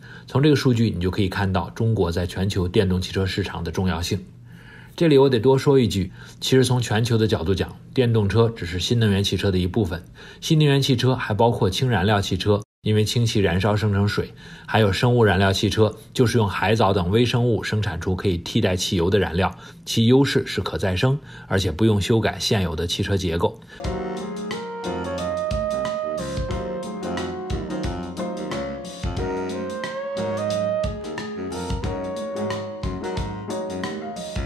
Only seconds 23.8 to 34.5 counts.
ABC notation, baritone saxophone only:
X:1
M:4/4
L:1/16
Q:"Swing 16ths" 1/4=90
K:Ebdor
V:1 name="Baritone saxophone" clef=bass
E,,4 z2 F,,4 C,, C,, z E,, D,,2 | E,,2 z F,,2 z E,, E, F,,2 z E,, D,,2 z F,, | G,,4 z2 A,,4 E,, E,, z G,, F,,2 | G,,2 z A,,2 z G,, G, A,,2 z G,, E,,2 z D,, |]